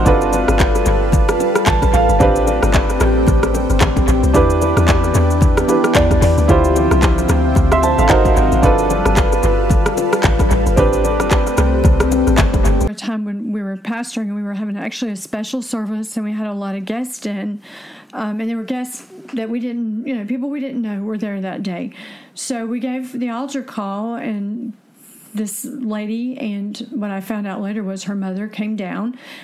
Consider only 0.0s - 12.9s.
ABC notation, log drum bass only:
X:1
M:4/4
L:1/16
Q:"Swing 16ths" 1/4=112
K:Gmix
V:1 name="Log drum bass" clef=bass
G,,,3 G,,,3 G,,,4 z2 A,,,2 A,,, G,,, | A,,,3 G,,,3 A,,,2 A,,,3 G,,, A,,,2 A,,, C,, | E,,3 E,,3 E,,4 z2 E,,2 E,, D,, | D,,3 C,,3 D,,2 D,,3 A,,, ^G,,,2 G,,, A,,, |
G,,,3 G,,,3 G,,,4 z2 A,,,2 A,,, G,,, | A,,,3 G,,,3 C,,2 C,,3 A,,, G,,,2 G,,, A,,, |]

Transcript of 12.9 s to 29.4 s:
a time when we were pastoring and we were having actually a special service and we had a lot of guests in. Um, and there were guests that we didn't, you know, people we didn't know were there that day. So we gave the altar call, and this lady, and what I found out later was her mother came down.